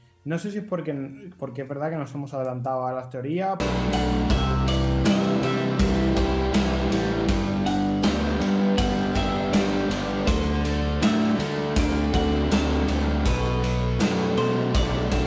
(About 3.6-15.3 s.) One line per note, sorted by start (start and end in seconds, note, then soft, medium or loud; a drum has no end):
3.60 3.89 B1 medium
3.60 4.29 F#3 medium
3.60 4.30 F#3 medium
3.60 3.91 A3 medium
3.60 4.30 A3 medium
3.60 3.92 D4 medium
3.60 4.30 D4 medium
3.60 4.30 F#4 medium
3.60 3.93 B4 medium
3.92 4.26 B1 medium
3.92 4.30 A3 medium
3.92 4.30 D4 medium
3.92 4.31 F#5 medium
3.92 ride medium
4.30 5.01 C2 medium
4.30 6.16 C3 medium
4.30 6.17 C3 medium
4.30 5.03 E3 medium
4.30 4.68 E5 medium
4.30 kick loud
4.30 ride medium
4.66 5.03 E3 medium
4.66 5.06 D5 medium
4.66 ride medium
5.03 5.38 G2 medium
5.03 5.79 E3 medium
5.03 6.91 E3 medium
5.03 5.77 G3 medium
5.03 5.43 E5 medium
5.03 snare loud
5.03 ride medium
5.41 5.75 C3 medium
5.41 7.28 E3 medium
5.41 6.91 G3 medium
5.41 6.15 C4 medium
5.41 6.14 E5 medium
5.41 ride medium
5.78 6.13 C2 medium
5.78 6.53 E3 medium
5.78 6.88 G3 medium
5.78 6.90 E4 medium
5.78 kick loud
5.78 ride medium
6.15 6.50 C2 medium
6.15 7.28 C4 medium
6.15 7.29 E4 medium
6.15 7.28 G4 medium
6.15 kick medium
6.15 ride medium
6.52 6.87 C2 medium
6.52 7.29 E3 medium
6.52 7.28 E4 medium
6.52 7.28 G4 medium
6.52 snare loud
6.52 ride medium
6.89 7.25 A1 medium
6.89 7.28 G3 medium
6.89 7.29 G3 medium
6.89 7.29 E4 medium
6.89 ride medium
7.27 7.99 G1 loud
7.27 9.14 G2 medium
7.27 9.15 G2 medium
7.27 8.01 B3 medium
7.27 kick loud
7.27 ride medium
7.66 9.53 D3 medium
7.66 8.03 F#5 medium
7.66 ride medium
8.02 8.36 D2 medium
8.02 8.78 G3 medium
8.02 8.39 B3 medium
8.02 8.74 B3 medium
8.02 8.78 G5 medium
8.02 snare loud
8.02 ride medium
8.39 8.74 G2 medium
8.39 10.26 G3 medium
8.39 9.14 B3 medium
8.39 9.88 B3 medium
8.39 ride medium
8.76 9.12 G1 medium
8.76 9.52 G3 medium
8.76 9.87 B3 medium
8.76 9.89 D4 medium
8.76 9.16 F#5 loud
8.76 kick medium
8.76 ride medium
9.15 9.49 G1 medium
9.15 10.27 B3 medium
9.15 12.13 D4 medium
9.15 10.27 G4 medium
9.15 9.54 E5 medium
9.15 kick medium
9.15 ride medium
9.51 9.86 G1 medium
9.51 10.26 G3 medium
9.51 12.50 D4 medium
9.51 10.27 G4 medium
9.51 10.26 D5 medium
9.51 snare loud
9.51 ride medium
9.88 10.23 G1 medium
9.88 10.26 B3 medium
9.88 10.27 B3 medium
9.88 11.76 D4 medium
9.88 ride medium
10.26 10.98 D2 medium
10.26 11.37 D3 medium
10.26 11.00 D3 medium
10.26 11.01 F#3 medium
10.26 11.04 C5 medium
10.26 kick loud
10.26 ride medium
10.64 11.38 A3 medium
10.64 ride medium
11.01 11.35 A2 medium
11.01 11.75 D3 medium
11.01 12.88 F#3 medium
11.01 11.74 A3 medium
11.01 11.79 E5 medium
11.01 snare loud
11.01 ride loud
11.38 13.25 D3 medium
11.38 11.73 D3 medium
11.38 12.87 A3 medium
11.38 12.12 A3 medium
11.38 ride medium
11.76 12.10 D2 medium
11.76 12.50 D3 medium
11.76 12.86 A3 medium
11.76 12.87 C4 medium
11.76 12.16 D5 loud
11.76 kick loud
11.76 ride loud
12.13 12.47 D2 medium
12.13 13.24 A3 medium
12.13 13.25 C4 medium
12.13 13.25 F#4 medium
12.13 12.53 F#5 loud
12.13 kick medium
12.13 ride medium
12.50 12.84 D2 medium
12.50 13.26 D3 medium
12.50 13.25 C4 medium
12.50 13.26 F#4 medium
12.50 13.04 A5 medium
12.50 snare loud
12.50 ride medium
12.88 13.22 D2 medium
12.88 13.25 A3 medium
12.88 13.25 C4 medium
12.88 ride medium
13.25 13.96 B1 medium
13.25 15.12 B2 medium
13.25 13.98 A3 medium
13.25 14.41 B4 medium
13.25 kick medium
13.25 ride medium
13.62 13.99 F#3 medium
13.62 ride medium
13.99 14.34 F#2 medium
13.99 14.73 F#3 medium
13.99 14.72 A3 medium
13.99 14.36 A3 medium
13.99 snare loud
13.99 ride medium
14.37 14.71 B2 medium
14.37 15.26 F#3 medium
14.37 15.26 A3 medium
14.37 15.11 A3 medium
14.37 14.75 C5 medium
14.37 ride medium
14.74 15.08 B1 medium
14.74 15.26 F#3 medium
14.74 15.26 A3 medium
14.74 15.26 D4 medium
14.74 15.10 D5 loud
14.74 kick loud
14.74 ride medium
15.11 15.26 B1 medium
15.11 15.26 A3 medium
15.11 15.26 D4 medium
15.11 15.26 F#4 medium
15.11 15.26 A4 medium
15.11 kick medium
15.11 ride medium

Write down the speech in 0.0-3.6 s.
no sé si es porque, porque es verdad que nos hemos adelantado a las teorías,